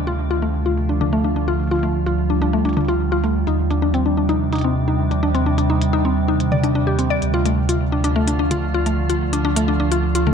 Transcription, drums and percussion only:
0.19 closed hi-hat medium
0.54 closed hi-hat soft
0.78 closed hi-hat medium
1.01 closed hi-hat medium
1.01 high tom medium
1.36 closed hi-hat soft
1.60 closed hi-hat soft
1.63 closed hi-hat soft
1.67 closed hi-hat soft
1.71 closed hi-hat soft
1.75 closed hi-hat soft
1.79 closed hi-hat soft
1.83 closed hi-hat medium
2.06 closed hi-hat medium
2.42 closed hi-hat soft
2.65 closed hi-hat medium
2.69 closed hi-hat medium
2.73 closed hi-hat soft
2.77 closed hi-hat soft
2.77 high tom medium
2.81 closed hi-hat soft
2.85 closed hi-hat soft
2.88 closed hi-hat medium
3.24 closed hi-hat soft
3.47 closed hi-hat soft
3.71 closed hi-hat medium
3.94 closed hi-hat medium
4.29 closed hi-hat soft
4.53 closed hi-hat medium
4.55 closed hi-hat medium
4.58 closed hi-hat soft
4.61 closed hi-hat soft
5.11 closed hi-hat soft
5.35 closed hi-hat soft
5.58 closed hi-hat medium
5.82 closed hi-hat medium
6.40 closed hi-hat medium
6.52 high tom medium
6.64 closed hi-hat medium
6.99 closed hi-hat soft
7.22 closed hi-hat soft
7.46 closed hi-hat medium
7.69 closed hi-hat medium
8.04 closed hi-hat soft
8.28 closed hi-hat medium
8.51 closed hi-hat medium
8.51 high tom medium
8.86 closed hi-hat soft
9.10 closed hi-hat soft
9.33 closed hi-hat medium
9.56 closed hi-hat medium
9.92 closed hi-hat soft
10.15 closed hi-hat medium
10.27 high tom medium

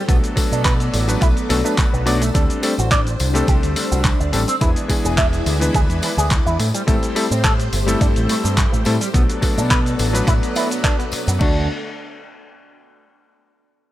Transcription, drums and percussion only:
0.09 kick loud
0.09 closed hi-hat medium
0.09 tambourine soft
0.09 shaker medium
0.24 closed hi-hat medium
0.24 shaker soft
0.37 kick medium
0.37 open hi-hat loud
0.37 tambourine loud
0.51 tambourine soft
0.51 shaker medium
0.65 kick loud
0.65 clap loud
0.65 closed hi-hat medium
0.65 tambourine soft
0.65 shaker medium
0.80 closed hi-hat soft
0.80 shaker soft
0.94 open hi-hat medium
0.94 tambourine loud
1.08 closed hi-hat soft
1.08 tambourine soft
1.08 shaker medium
1.22 kick loud
1.22 clap soft
1.22 closed hi-hat medium
1.22 tambourine soft
1.22 shaker medium
1.37 closed hi-hat soft
1.37 shaker soft
1.50 open hi-hat loud
1.50 tambourine medium
1.66 tambourine medium
1.66 shaker medium
1.78 kick loud
1.78 clap loud
1.78 closed hi-hat medium
1.78 tambourine soft
1.78 shaker medium
1.94 shaker soft
2.07 open hi-hat medium
2.07 tambourine loud
2.22 closed hi-hat soft
2.22 tambourine medium
2.22 shaker medium
2.34 kick loud
2.34 closed hi-hat medium
2.34 tambourine soft
2.34 shaker medium
2.50 closed hi-hat medium
2.50 shaker soft
2.63 open hi-hat loud
2.63 tambourine loud
2.78 tambourine medium
2.78 shaker medium
2.91 kick loud
2.91 clap loud
2.91 closed hi-hat medium
2.91 tambourine soft
2.91 shaker medium
3.07 closed hi-hat soft
3.07 shaker soft
3.20 open hi-hat medium
3.20 tambourine loud
3.35 closed hi-hat soft
3.35 tambourine soft
3.35 shaker medium
3.47 kick loud
3.47 closed hi-hat medium
3.47 tambourine soft
3.47 shaker medium
3.63 closed hi-hat soft
3.63 shaker soft
3.76 open hi-hat loud
3.76 tambourine medium
3.92 tambourine medium
3.92 shaker medium
4.05 kick loud
4.05 clap loud
4.05 closed hi-hat medium
4.05 tambourine soft
4.05 shaker medium
4.21 shaker soft
4.33 open hi-hat medium
4.33 tambourine loud
4.48 closed hi-hat medium
4.48 tambourine medium
4.48 shaker medium
4.61 kick loud
4.61 closed hi-hat medium
4.61 tambourine soft
4.61 shaker medium
4.76 closed hi-hat medium
4.76 shaker soft
4.89 kick medium
4.89 open hi-hat loud
4.89 tambourine medium
5.04 tambourine soft
5.04 shaker medium
5.18 kick loud
5.18 clap loud
5.18 closed hi-hat medium
5.18 tambourine soft
5.18 shaker medium
5.33 closed hi-hat soft
5.33 shaker soft
5.46 open hi-hat medium
5.46 tambourine medium
5.61 closed hi-hat soft
5.61 tambourine medium
5.61 shaker medium
5.75 kick loud
5.75 closed hi-hat medium
5.75 tambourine soft
5.75 shaker medium
5.90 closed hi-hat soft
5.90 shaker soft
6.02 open hi-hat loud
6.02 tambourine medium
6.18 tambourine medium
6.18 shaker medium
6.31 kick loud
6.31 clap loud
6.31 closed hi-hat medium
6.31 tambourine soft
6.31 shaker medium
6.47 shaker soft
6.60 open hi-hat medium
6.60 tambourine medium
6.74 closed hi-hat medium
6.74 tambourine medium
6.74 shaker medium
6.88 kick loud
6.88 closed hi-hat medium
6.88 tambourine soft
6.88 shaker medium
7.03 closed hi-hat medium
7.03 shaker soft
7.16 open hi-hat loud
7.16 tambourine medium
7.32 tambourine medium
7.32 shaker medium
7.44 kick loud
7.44 clap loud
7.44 closed hi-hat medium
7.44 tambourine soft
7.44 shaker medium
7.60 closed hi-hat soft
7.60 shaker soft
7.73 open hi-hat medium
7.73 tambourine medium
7.88 closed hi-hat soft
7.88 tambourine medium
7.88 shaker medium
8.01 kick loud
8.01 closed hi-hat medium
8.01 tambourine soft
8.01 shaker medium
8.16 closed hi-hat soft
8.16 shaker soft
8.29 open hi-hat loud
8.29 tambourine medium
8.44 tambourine soft
8.44 shaker medium
8.57 kick loud
8.57 clap loud
8.57 closed hi-hat medium
8.57 tambourine soft
8.57 shaker medium
8.74 shaker soft
8.85 open hi-hat medium
8.85 tambourine medium
9.01 closed hi-hat medium
9.01 tambourine soft
9.01 shaker medium
9.14 kick loud
9.14 closed hi-hat medium
9.14 tambourine soft
9.14 shaker medium
9.29 closed hi-hat medium
9.29 shaker soft
9.42 kick medium
9.42 open hi-hat loud
9.42 tambourine medium
9.57 tambourine medium
9.57 shaker medium
9.71 kick loud
9.71 clap loud
9.71 closed hi-hat medium
9.71 shaker medium
9.86 closed hi-hat soft
9.86 shaker soft
9.99 open hi-hat medium
9.99 tambourine medium
10.14 closed hi-hat soft
10.14 tambourine soft
10.14 shaker medium
10.28 kick loud
10.28 clap soft
10.28 closed hi-hat medium
10.28 tambourine soft
10.28 shaker medium
10.43 closed hi-hat soft
10.43 shaker soft
10.56 open hi-hat loud
10.56 tambourine medium
10.71 closed hi-hat soft
10.71 tambourine soft
10.71 shaker medium
10.84 kick loud
10.84 clap loud
10.84 closed hi-hat medium
10.84 tambourine soft
10.84 shaker medium
11.00 closed hi-hat soft
11.00 shaker soft
11.12 open hi-hat medium
11.12 tambourine loud
11.27 closed hi-hat medium
11.27 tambourine medium
11.27 shaker medium
11.41 kick loud
11.41 crash medium

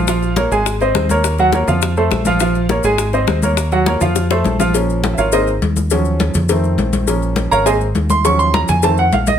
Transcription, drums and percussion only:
0.07 high bongo medium
0.07 high conga soft
0.07 maracas loud
0.22 high bongo soft
0.22 high conga soft
0.22 maracas soft
0.36 high bongo medium
0.36 high conga loud
0.36 maracas soft
0.51 high bongo soft
0.51 high conga soft
0.51 maracas medium
0.66 high bongo medium
0.66 high conga soft
0.66 maracas medium
0.80 high bongo soft
0.80 high conga soft
0.80 maracas soft
0.95 high bongo medium
0.95 low bongo medium
0.95 high conga medium
0.95 maracas soft
1.09 high conga medium
1.09 maracas medium
1.24 high bongo medium
1.24 maracas medium
1.38 high bongo soft
1.38 high conga soft
1.38 maracas soft
1.52 high bongo medium
1.52 high conga medium
1.52 maracas soft
1.68 high bongo soft
1.68 high conga soft
1.68 low conga medium
1.68 maracas medium
1.82 high bongo medium
1.82 high conga soft
1.82 maracas medium
1.96 high conga soft
1.96 maracas soft
2.11 high bongo medium
2.11 low bongo medium
2.11 high conga medium
2.11 maracas soft
2.25 high bongo soft
2.25 high conga medium
2.25 maracas medium
2.40 high bongo medium
2.40 maracas medium
2.55 high bongo soft
2.55 high conga soft
2.55 maracas soft
2.69 high bongo medium
2.69 high conga medium
2.69 maracas soft
2.83 high bongo soft
2.83 high conga soft
2.83 maracas medium
2.98 high bongo medium
2.98 high conga soft
2.98 maracas medium
3.13 high bongo soft
3.13 high conga soft
3.13 maracas soft
3.27 high bongo medium
3.27 low bongo medium
3.27 high conga medium
3.27 maracas soft
3.42 high conga medium
3.42 maracas medium
3.57 high bongo medium
3.57 high conga soft
3.57 maracas medium
3.71 high bongo soft
3.71 high conga soft
3.71 maracas soft
3.86 high bongo medium
3.86 high conga loud
3.86 maracas soft
4.01 high bongo soft
4.01 high conga soft
4.01 low conga medium
4.01 maracas medium
4.16 high bongo medium
4.16 high conga soft
4.16 maracas medium
4.30 high bongo medium
4.30 high conga soft
4.30 maracas soft
4.44 low bongo medium
4.44 high conga medium
4.44 maracas soft
4.59 low bongo medium
4.59 high conga medium
4.59 maracas medium
4.74 cowbell loud
4.74 high conga soft
4.74 maracas medium
4.89 high conga soft
4.89 maracas soft
5.04 cowbell medium
5.04 high conga loud
5.04 maracas soft
5.18 high conga soft
5.18 maracas medium
5.32 cowbell loud
5.32 high conga soft
5.32 maracas medium
5.47 high conga soft
5.47 maracas soft
5.62 cowbell medium
5.62 high conga medium
5.62 maracas soft
5.76 high conga medium
5.76 maracas medium
5.90 cowbell loud
5.90 high conga soft
5.90 maracas medium
6.05 high conga soft
6.05 maracas soft
6.20 cowbell medium
6.20 high conga medium
6.20 maracas soft
6.34 cowbell medium
6.34 high conga soft
6.34 low conga medium
6.34 maracas medium
6.49 cowbell loud
6.49 high conga soft
6.49 maracas medium
6.64 high conga soft
6.64 maracas soft
6.78 cowbell medium
6.78 high conga medium
6.78 maracas soft
6.93 cowbell medium
6.93 high conga medium
6.93 maracas medium
7.07 cowbell loud
7.07 high conga soft
7.07 maracas medium
7.22 high conga soft
7.22 maracas soft
7.36 cowbell medium
7.36 high conga medium
7.36 maracas soft
7.51 high conga soft
7.51 maracas medium
7.66 cowbell loud
7.66 high conga soft
7.66 maracas medium
7.81 high conga soft
7.81 maracas soft
7.95 cowbell medium
7.95 high conga medium
7.95 maracas soft
8.10 high conga medium
8.10 maracas medium
8.24 cowbell loud
8.24 high conga soft
8.24 maracas medium
8.39 high conga soft
8.39 maracas soft
8.54 cowbell medium
8.54 high conga loud
8.54 maracas soft
8.68 cowbell medium
8.68 high conga soft
8.68 low conga medium
8.68 maracas medium
8.83 cowbell loud
8.83 high conga soft
8.83 maracas medium
8.97 high conga soft
8.97 maracas soft
9.12 cowbell medium
9.12 high conga medium
9.12 maracas soft
9.27 cowbell medium
9.27 high conga medium
9.27 maracas medium

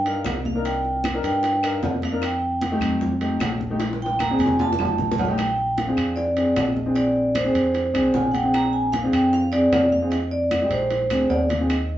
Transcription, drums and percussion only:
0.05 high bongo soft
0.05 high conga soft
0.05 high timbale medium
0.25 high bongo medium
0.25 low bongo medium
0.25 high conga medium
0.25 high timbale medium
0.25 low timbale medium
0.25 claves medium
0.45 high bongo soft
0.45 high conga medium
0.65 high bongo medium
0.65 high conga soft
0.65 high timbale medium
0.85 high bongo soft
0.85 high conga soft
1.04 high bongo medium
1.04 high conga loud
1.04 high timbale medium
1.04 low timbale medium
1.04 claves medium
1.24 high bongo soft
1.24 high conga soft
1.24 high timbale medium
1.43 high bongo medium
1.43 high conga soft
1.43 high timbale medium
1.63 high conga soft
1.63 high timbale medium
1.63 claves medium
1.83 high bongo medium
1.83 low bongo medium
1.83 high conga medium
1.83 low timbale medium
2.02 high bongo soft
2.02 high conga medium
2.02 high timbale medium
2.22 high bongo medium
2.22 high conga soft
2.22 high timbale medium
2.22 claves medium
2.42 high conga soft
2.61 high bongo medium
2.61 high conga medium
2.61 high timbale medium
2.61 low timbale medium
2.81 high bongo soft
2.81 high conga soft
2.81 low conga medium
2.81 high timbale medium
2.81 claves medium
3.01 high bongo medium
3.01 high conga soft
3.01 low conga medium
3.21 high bongo soft
3.21 high conga soft
3.21 high timbale medium
3.40 high bongo medium
3.40 low bongo medium
3.40 high conga medium
3.40 high timbale loud
3.40 low timbale medium
3.40 claves medium
3.60 high bongo soft
3.60 high conga medium
3.80 high bongo loud
3.80 high timbale medium
3.93 high bongo loud
4.00 high conga soft
4.06 high bongo loud
4.19 high bongo loud
4.19 high conga loud
4.19 high timbale medium
4.19 low timbale medium
4.19 claves medium
4.39 high conga medium
4.39 high timbale medium
4.46 low bongo medium
4.59 high conga loud
4.59 high timbale medium
4.72 low bongo medium
4.79 low conga medium
4.79 high timbale medium
4.79 claves medium
4.85 low bongo medium
4.98 low bongo medium
4.98 low conga medium
5.12 low bongo loud
5.18 low conga loud
5.18 low timbale medium
5.25 low bongo medium
5.38 high bongo medium
5.38 high conga soft
5.38 high timbale medium
5.38 claves medium
5.58 high conga soft
5.78 high bongo medium
5.78 high conga medium
5.78 high timbale medium
5.78 low timbale medium
5.97 high conga soft
5.97 high timbale medium
5.97 claves medium
6.17 high bongo medium
6.17 high conga soft
6.37 high bongo soft
6.37 high conga soft
6.37 high timbale medium
6.56 high bongo medium
6.56 low bongo medium
6.56 high conga medium
6.56 high timbale medium
6.56 low timbale medium
6.56 claves medium
6.76 high bongo soft
6.76 high conga medium
6.96 high bongo medium
6.96 high conga soft
6.96 high timbale medium
7.15 high bongo soft
7.15 high conga soft
7.35 high bongo medium
7.35 high conga medium
7.35 high timbale medium
7.35 low timbale medium
7.35 claves medium
7.54 high bongo soft
7.54 high conga soft
7.54 high timbale medium
7.74 high bongo medium
7.74 high conga soft
7.74 high timbale medium
7.95 high conga soft
7.95 high timbale medium
7.95 claves medium
8.14 high bongo medium
8.14 low bongo medium
8.14 high conga medium
8.14 low timbale medium
8.34 high bongo soft
8.34 high conga medium
8.34 high timbale medium
8.54 high bongo medium
8.54 high conga soft
8.54 high timbale medium
8.54 claves medium
8.74 high conga soft
8.93 high bongo medium
8.93 high conga medium
8.93 high timbale medium
8.93 low timbale medium
9.13 high bongo soft
9.13 high conga soft
9.13 high timbale medium
9.13 claves medium
9.33 high bongo medium
9.33 high conga soft
9.53 high bongo soft
9.53 high conga soft
9.53 high timbale medium
9.73 high bongo medium
9.73 low bongo medium
9.73 high conga medium
9.73 high timbale loud
9.73 low timbale medium
9.73 claves medium
9.92 high bongo soft
9.92 high conga medium
10.12 high bongo medium
10.12 high conga soft
10.12 high timbale medium
10.32 high bongo soft
10.32 high conga soft
10.51 high bongo medium
10.51 high conga medium
10.51 high timbale medium
10.51 low timbale medium
10.51 claves medium
10.70 high bongo soft
10.70 high conga soft
10.70 high timbale medium
10.90 high bongo medium
10.90 high conga soft
10.90 high timbale medium
11.10 low bongo medium
11.10 high conga soft
11.10 high timbale medium
11.10 claves medium
11.30 high conga medium
11.30 low timbale medium
11.50 low bongo medium
11.50 high conga medium
11.50 high timbale medium
11.69 high bongo medium
11.69 high conga soft
11.69 high timbale medium
11.69 claves medium
11.89 high conga soft

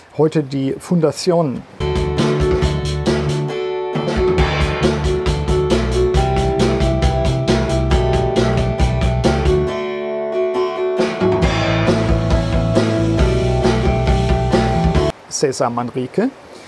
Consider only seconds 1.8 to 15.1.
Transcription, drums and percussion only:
1.95 kick medium
1.95 closed hi-hat medium
2.18 snare loud
2.18 closed hi-hat medium
2.40 kick medium
2.40 closed hi-hat medium
2.51 kick medium
2.51 snare soft
2.62 kick medium
2.62 closed hi-hat medium
2.85 closed hi-hat medium
3.06 snare loud
3.06 closed hi-hat medium
3.29 closed hi-hat medium
3.95 high tom soft
4.07 snare medium
4.16 kick medium
4.27 floor tom medium
4.38 kick loud
4.38 crash loud
4.60 kick medium
4.60 closed hi-hat medium
4.82 snare loud
4.82 closed hi-hat medium
5.04 kick medium
5.04 closed hi-hat medium
5.26 kick loud
5.26 closed hi-hat medium
5.48 kick medium
5.48 closed hi-hat medium
5.70 snare loud
5.70 closed hi-hat medium
5.91 closed hi-hat medium
6.14 kick loud
6.14 closed hi-hat medium
6.37 kick medium
6.37 closed hi-hat medium
6.59 snare loud
6.59 closed hi-hat medium
6.80 kick medium
6.80 closed hi-hat medium
7.02 kick loud
7.02 closed hi-hat medium
7.25 kick medium
7.25 closed hi-hat medium
7.47 snare loud
7.47 closed hi-hat medium
7.69 closed hi-hat medium
7.91 kick loud
7.91 closed hi-hat medium
8.13 kick medium
8.13 closed hi-hat medium
8.36 snare loud
8.36 closed hi-hat medium
8.57 kick medium
8.57 closed hi-hat medium
8.80 kick loud
8.80 closed hi-hat medium
9.01 kick medium
9.01 closed hi-hat medium
9.23 snare loud
9.23 closed hi-hat medium
9.45 kick medium
9.45 closed hi-hat medium
10.99 snare medium
11.21 mid tom medium
11.32 floor tom medium
11.42 kick loud
11.42 crash loud
11.87 snare loud
11.87 open hi-hat medium
12.09 kick medium
12.30 kick loud
12.30 open hi-hat medium
12.53 kick medium
12.75 snare loud
12.75 open hi-hat medium
13.19 kick loud
13.19 open hi-hat medium
13.63 snare loud
13.63 open hi-hat medium
13.86 kick medium
14.07 kick loud
14.07 open hi-hat medium
14.29 kick medium
14.52 snare loud
14.52 open hi-hat medium
14.84 kick medium
14.95 kick loud
14.95 open hi-hat medium

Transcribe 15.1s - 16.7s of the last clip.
César Manrique,